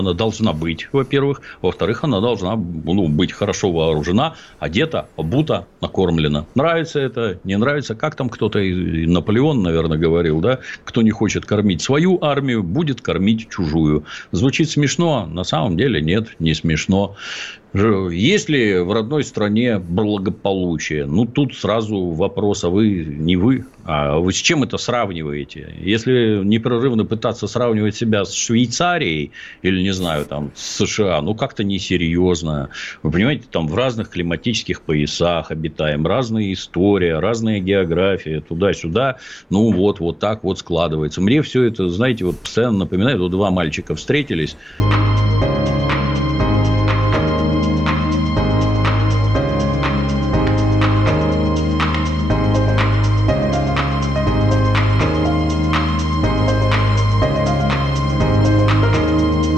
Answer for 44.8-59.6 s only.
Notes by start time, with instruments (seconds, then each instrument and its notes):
Already playing: fingered electric bass G#1, upright piano G#2 C4 D#4 G4 G#4 D#5, ambient pad D#4, violin section C6
44.81 shaker
44.88 ambient pad C5
44.92 clap, shaker
45.06 shaker
45.17 shaker
45.31 shaker
45.41 fingered electric bass C#2, upright piano C#3 C#4 F4 G4 C5 D#5, shaker
45.55 shaker
45.66 shaker
45.80 shaker
45.91 clap, shaker
46.04 shaker
46.15 shaker
46.29 shaker
46.40 fingered electric bass G#1, upright piano G#2 C4 D#4 G4 G#4 D#5, shaker
46.54 shaker
46.64 shaker
46.78 shaker
46.89 clap, shaker
47.03 shaker
47.13 fingered electric bass D#2, upright piano D#3 C#4 D#4 G#4 A#4 D#5, clap, shaker
47.27 shaker
47.38 shaker
47.52 shaker
47.63 shaker
47.77 shaker
47.87 clap, shaker
48.01 shaker
48.12 shaker
48.26 shaker
48.36 fingered electric bass G#1, upright piano G#2 C4 D#4 G4 G#4 D#5, shaker
48.50 shaker
48.61 shaker
48.75 shaker
48.81 ambient pad C5
48.86 clap, shaker
48.99 shaker
49.10 shaker
49.24 shaker
49.35 fingered electric bass C#2, upright piano C#3 C#4 F4 G4 C5 D#5, shaker
49.49 shaker
49.60 shaker
49.73 shaker
49.84 clap, shaker
49.98 shaker
50.09 shaker
50.22 shaker
50.33 fingered electric bass G#1, upright piano G#2 C4 D#4 G4 G#4 D#5, shaker
50.47 finger snap, shaker
50.58 shaker
50.72 shaker
50.83 clap, shaker
50.96 shaker
51.07 fingered electric bass D#2, upright piano D#3 C#4 D#4 G#4 A#4 D#5, clap, shaker
51.21 shaker
51.32 shaker
51.45 shaker
51.56 shaker
51.70 shaker
51.81 clap, shaker
51.94 finger snap, shaker
52.06 shaker
52.19 shaker
52.30 fingered electric bass G#1, upright piano G#2 C4 D#4 G4 G#4 D#5, violin section C6, shaker
52.44 shaker
52.55 grand piano C5, shaker
52.68 grand piano C5, shaker
52.75 ambient pad C5
52.79 clap, shaker
52.93 shaker
53.04 shaker
53.17 shaker
53.28 fingered electric bass C#2, upright piano C#3 C#4 F4 G4 C5 D#5, grand piano D#5, shaker
53.42 grand piano D#5, shaker
53.53 grand piano F5, shaker
53.67 grand piano F5, shaker
53.78 clap, shaker
53.91 shaker
54.02 shaker
54.16 grand piano D#5, shaker
54.27 fingered electric bass G#1, upright piano G#2 C4 D#4 G4 G#4 D#5, shaker
54.40 shaker
54.51 grand piano C5, shaker
54.65 shaker
54.76 clap, shaker
54.90 shaker
55.00 fingered electric bass D#2, upright piano D#3 C#4 D#4 G#4 A#4 D#5, clap, shaker
55.14 shaker
55.25 grand piano F5, shaker
55.39 shaker
55.50 shaker
55.63 shaker
55.74 clap, shaker
55.88 shaker
55.99 shaker
56.13 shaker
56.23 fingered electric bass G#1, upright piano G#2 C4 D#4 G4 G#4 D#5, ambient pad D#4, shaker
56.37 shaker
56.43 ambient pad C5
56.48 grand piano C5, shaker
56.62 grand piano C5, shaker
56.73 clap, shaker
56.86 shaker
56.97 shaker
57.11 shaker
57.22 fingered electric bass C#2, upright piano C#3 C#4 F4 G4 C5 D#5, grand piano D#5, shaker
57.35 grand piano D#5, shaker
57.46 grand piano F5, shaker
57.60 grand piano F5, shaker
57.71 clap, shaker
57.85 shaker
57.96 shaker
58.09 shaker
58.20 fingered electric bass G#1, upright piano G#2 C4 D#4 G4 G#4 D#5, shaker
58.34 shaker
58.45 grand piano C5, shaker
58.58 grand piano C5, shaker
58.69 clap, shaker
58.83 grand piano A#4, shaker
58.94 fingered electric bass D#2, upright piano D#3 C#4 D#4 G#4 A#4 D#5, clap, shaker
59.08 shaker
59.19 shaker
59.32 shaker
59.43 shaker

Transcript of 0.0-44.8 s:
Она должна быть, во-первых. Во-вторых, она должна ну, быть хорошо вооружена, одета, обута, накормлена. Нравится это, не нравится. Как там кто-то, Наполеон, наверное, говорил, да? Кто не хочет кормить свою армию, будет кормить чужую. Звучит смешно, на самом деле нет, не смешно. Есть ли в родной стране благополучие? Ну, тут сразу вопрос, а вы не вы, а вы с чем это сравниваете? Если непрерывно пытаться сравнивать себя с Швейцарией или, не знаю, там, с США, ну, как-то несерьезно. Вы понимаете, там в разных климатических поясах обитаем, разная история, разная география, туда-сюда. Ну, вот, вот так вот складывается. Мне все это, знаете, вот постоянно напоминает, вот два мальчика встретились,